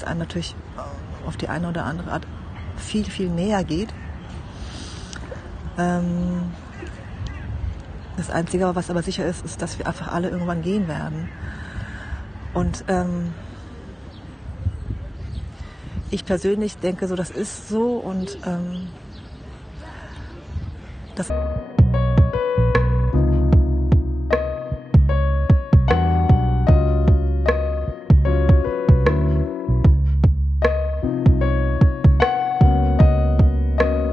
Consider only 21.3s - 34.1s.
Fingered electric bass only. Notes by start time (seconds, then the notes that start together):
Already playing: C#2
21.56 muted fingered electric bass stroke
21.79 B1
22.35 muted fingered electric bass stroke
22.58 A#1
22.74 B1
23.14 C#2
24.72 muted fingered electric bass stroke
24.94 C#2
25.50 muted fingered electric bass stroke
25.73 C2
25.90 E2
26.30 B1
26.69 C#2
27.88 muted fingered electric bass stroke
28.10 C#2
28.66 muted fingered electric bass stroke
28.89 C2
29.06 D2
29.68 B1
29.84 C#2
31.03 muted fingered electric bass stroke
31.26 C2
31.82 muted fingered electric bass stroke
32.05 C#2
32.61 C#2
33.00 C#2